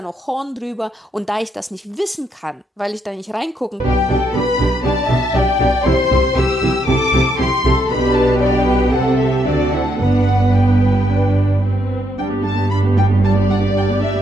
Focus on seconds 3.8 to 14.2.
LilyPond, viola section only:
\new Staff \with { instrumentName = "Viola section" } { \time 4/4 \key g \major \tempo 4 = 117 << { g'8 g'8 g'8 g'8 g'8 g'8 g'8 g'8 | g'8 g'8 g'8 g'8 g'8 g'8 g'8 g'8 | g'4 g'4 a'8 g'8 fis'8 e'8 | d'4 b4 d'4 c'4 |
d'16 g'16 d'16 g'16 d'16 g'16 d'16 g'16 d'16 g'16 d'16 g'16 d'16 g'16 d'16 g'16 | } \\ { d'8 d'8 d'8 d'8 d'8 d'8 d'8 d'8 | e'8 e'8 e'8 e'8 e'8 e'8 e'8 e'8 | d'4 d'4 c'4 c'4 | b4 r2. |
g16 b16 g16 b16 g16 b16 g16 b16 g16 b16 g16 b16 g16 b16 g16 b16 | } >> }